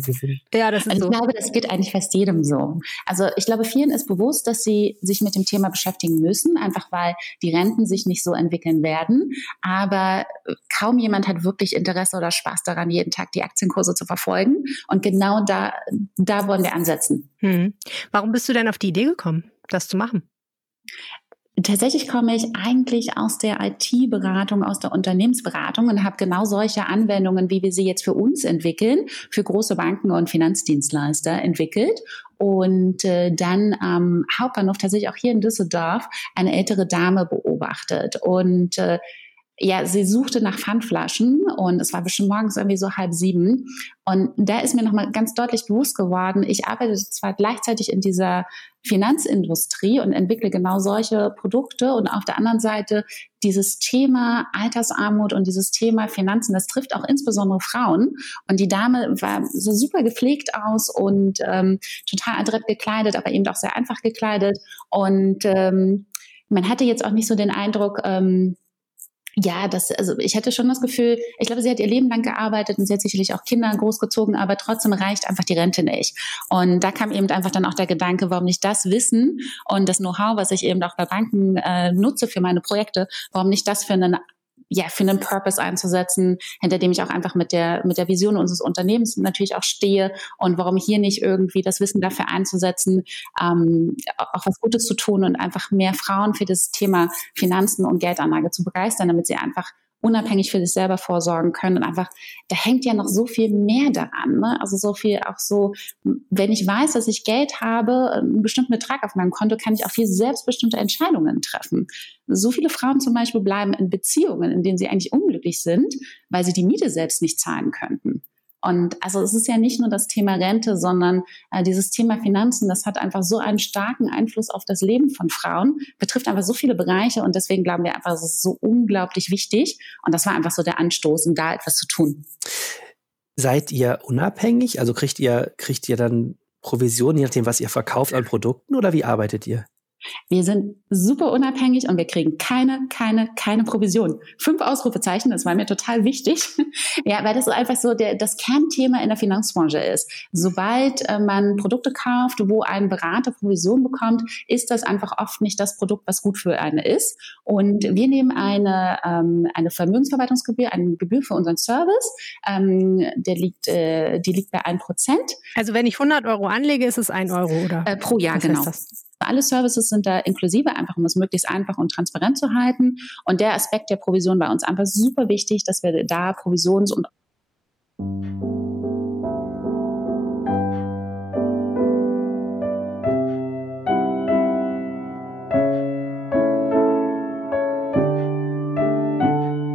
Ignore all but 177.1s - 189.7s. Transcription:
177.99 180.45 G2 soft
178.41 178.81 A3 soft
178.41 178.82 B3 soft
178.41 178.82 G4 soft
178.83 179.48 A3 soft
178.83 179.48 B3 soft
178.83 179.48 G4 soft
179.23 180.45 D2 soft
179.64 180.04 A3 soft
179.64 180.05 B3 soft
179.64 180.05 G4 soft
180.06 180.40 A3 soft
180.06 180.40 B3 soft
180.06 180.41 G4 soft
180.46 183.01 G2 soft
180.46 181.74 B4 soft
180.46 181.30 G5 medium
181.33 181.77 A3 soft
181.33 181.77 B3 soft
181.33 181.78 G4 soft
181.33 181.79 D5 soft
181.76 182.61 A3 soft
181.76 182.61 B3 soft
181.76 182.62 G4 soft
181.76 182.65 B4 soft
182.62 183.06 D5 medium
183.04 185.49 C3 soft
183.04 184.26 G4 soft
183.04 183.90 E5 medium
183.86 184.29 G3 soft
183.86 184.29 C4 soft
183.86 184.30 E4 soft
183.86 184.26 F#5 medium
184.28 185.10 G3 soft
184.28 185.10 C4 soft
184.28 185.11 E4 soft
184.28 185.17 E5 medium
185.51 187.92 C#3 soft
185.51 186.30 C#5 soft
185.51 186.35 E5 medium
186.32 186.72 A3 soft
186.32 186.72 C#4 soft
186.32 186.72 E4 soft
186.32 186.74 C#5 medium
186.71 187.52 A3 soft
186.71 187.52 C#4 soft
186.71 187.52 E4 soft
186.71 187.56 A4 medium
187.52 187.96 C#5 medium
187.93 189.18 D3 soft
187.93 188.79 G4 soft
187.93 188.81 D5 medium
188.77 189.21 A3 soft
188.77 189.21 D4 soft
188.77 189.21 G4 soft
188.77 189.22 E5 medium
189.20 189.75 D3 soft
189.20 189.75 A4 soft
189.20 189.75 F#5 medium

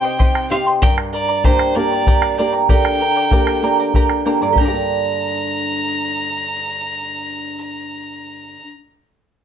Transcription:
0.00 0.79 C3 medium
0.00 0.48 C4 soft
0.00 0.49 D#4 soft
0.00 0.49 G4 medium
0.00 0.46 G5 loud
0.00 0.18 C6 medium
0.05 0.18 C5 soft
0.05 0.18 D#5 medium
0.19 0.50 G4 medium
0.19 0.49 C5 medium
0.19 0.50 D#5 medium
0.19 0.49 G5 medium
0.19 0.50 C6 medium
0.19 bombo low medium
0.35 bombo rim medium
0.50 0.81 C4 soft
0.50 0.81 D#4 soft
0.50 0.81 G4 medium
0.50 0.66 C5 medium
0.50 0.66 D#5 medium
0.50 0.65 F5 medium
0.50 0.66 G5 medium
0.50 0.66 C6 medium
0.67 0.82 C5 soft
0.67 0.82 D#5 soft
0.67 0.82 C6 medium
0.82 2.65 G2 medium
0.82 1.13 G4 medium
0.82 1.12 A#4 medium
0.82 1.12 D5 medium
0.82 0.96 G5 loud
0.82 1.11 G5 medium
0.82 1.13 A#5 medium
0.82 bombo low medium
0.98 bombo rim medium
1.13 1.29 A#4 medium
1.13 1.46 D5 medium
1.13 1.28 D5 medium
1.13 1.28 G5 medium
1.13 1.28 A#5 medium
1.29 1.44 A#4 soft
1.29 1.44 D5 soft
1.29 1.44 A#5 medium
1.44 1.75 A#3 soft
1.44 1.75 D4 soft
1.44 1.76 G4 medium
1.44 1.74 A#4 medium
1.44 1.77 C5 medium
1.44 1.75 D5 medium
1.44 1.74 G5 medium
1.44 1.75 A#5 medium
1.44 bombo low medium
1.59 bombo rim medium
1.75 2.36 A#3 medium
1.75 2.37 D4 soft
1.75 2.37 G4 medium
1.75 1.91 A#4 medium
1.75 2.38 D5 medium
1.75 1.91 D5 medium
1.75 1.91 G5 medium
1.75 1.91 A#5 medium
1.92 2.06 A#4 soft
1.92 2.06 D5 soft
1.92 2.06 A#5 soft
2.07 2.38 G4 medium
2.07 2.37 A#4 medium
2.07 2.38 D5 medium
2.07 2.37 G5 medium
2.07 2.38 A#5 medium
2.07 bombo low medium
2.22 bombo rim medium
2.38 2.99 A#3 soft
2.38 3.00 D4 soft
2.38 3.00 G4 medium
2.38 2.53 A#4 medium
2.38 2.52 D5 medium
2.38 2.53 D5 medium
2.38 2.54 G5 medium
2.38 2.52 A#5 medium
2.53 2.68 A#4 soft
2.53 2.68 D5 soft
2.53 2.69 A#5 soft
2.69 4.47 D3 medium
2.69 3.00 G4 medium
2.69 3.00 A#4 medium
2.69 3.00 D5 medium
2.69 2.99 G5 medium
2.69 4.22 G5 loud
2.69 3.01 A#5 medium
2.69 bombo low medium
2.85 bombo rim medium
3.01 3.16 A#4 medium
3.01 3.16 D5 medium
3.01 3.16 G5 medium
3.01 3.15 A#5 medium
3.16 3.32 A#4 soft
3.16 3.31 D5 soft
3.16 3.32 A#5 soft
3.16 bombo rim soft
3.31 3.61 A#3 medium
3.31 3.61 D4 soft
3.31 3.63 G4 medium
3.31 3.62 G4 medium
3.31 3.62 A#4 medium
3.31 3.62 D5 medium
3.31 3.62 G5 medium
3.31 3.63 A#5 medium
3.31 bombo rim soft
3.31 bombo low medium
3.47 bombo rim medium
3.62 4.23 A#3 soft
3.62 4.23 D4 soft
3.62 4.24 G4 medium
3.62 3.79 A#4 medium
3.62 3.79 D5 medium
3.62 3.79 G5 medium
3.62 3.78 A#5 medium
3.79 3.94 A#4 soft
3.79 3.94 D5 soft
3.79 3.95 A#5 soft
3.94 4.26 G4 medium
3.94 4.25 A#4 medium
3.94 4.25 D5 medium
3.94 4.24 G5 medium
3.94 4.25 A#5 medium
3.94 bombo low medium
4.10 bombo rim soft
4.25 4.53 A#3 soft
4.25 4.56 D4 soft
4.25 4.56 G4 soft
4.25 4.41 A#4 medium
4.25 4.41 D5 medium
4.25 4.41 G5 medium
4.25 4.41 A#5 medium
4.41 8.54 G2 soft
4.41 4.58 A#4 soft
4.41 4.57 D5 medium
4.41 4.57 A#5 medium
4.48 8.61 D3 soft
4.53 8.67 A#3 soft
4.53 8.70 G4 medium
4.53 bombo low medium
4.58 8.74 D4 soft
4.58 8.79 A#4 medium
4.58 8.75 G5 medium
4.58 8.71 A#5 medium
4.65 4.74 G4 soft
4.65 8.82 D5 medium
4.65 8.86 A#5 medium
4.74 8.87 D5 medium

